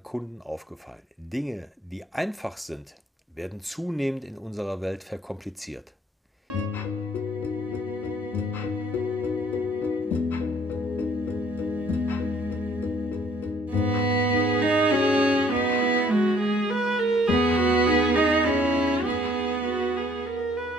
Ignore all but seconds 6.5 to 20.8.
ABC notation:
X:1
M:3/4
L:1/8
Q:1/4=101
K:G#m
V:1 name="Viola"
z6 | z6 | z6 | z6 |
z2 G4 | D E F G B A | G F G G E2 | G2 F G A B |]
V:2 name="Felt piano"
G,, [DB] [FB] [DB] [FB] [DB] | G,, [DB] [FB] [DB] [FB] [DB] | E,, [DB] [GB] [DB] [GB] [DB] | E,, [DB] [GB] [DB] [GB] [DB] |
G,,2 D2 [FG]2- | [FG]6 | E,,2 D2 [EG]2- | [EG]6 |]
V:3 name="Cello"
B,6- | B,6 | G,6- | G,4- G, z |
B,3 D C2 | B,2 G,3 z | B,3 D C2 | B,4 z2 |]